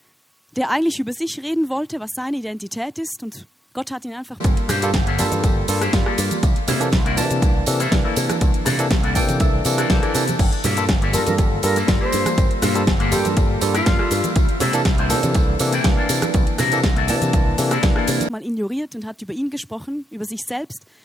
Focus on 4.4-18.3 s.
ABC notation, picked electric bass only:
X:1
M:4/4
L:1/16
Q:1/4=121
K:Cmix
V:1 name="Picked electric bass" clef=bass
G,,, z G,,2 G,,,2 G,, G,, G,,, z G,, z G,,, z G,, z | C,, z C,2 C,,2 C, C, C,, z C, z C,, z C, z | C,, z C,2 C,,2 C, C, C,, z C, z C,, z C, z | G,,, z G,,2 G,,,2 G,, G,, G,,, z G,, z G,,, z G,, z |
G,,, z G,,2 G,,,2 G,, G,, G,,, z G,, z G,,, z G,, z | C,, z C,2 C,,2 C, C, C,, z C, z C,, z C, z | C,, z C,2 C,,2 C, C, C,, z C, z C,, z C, z |]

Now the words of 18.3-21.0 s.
mal ignoriert und hat über ihn gesprochen, über sich selbst,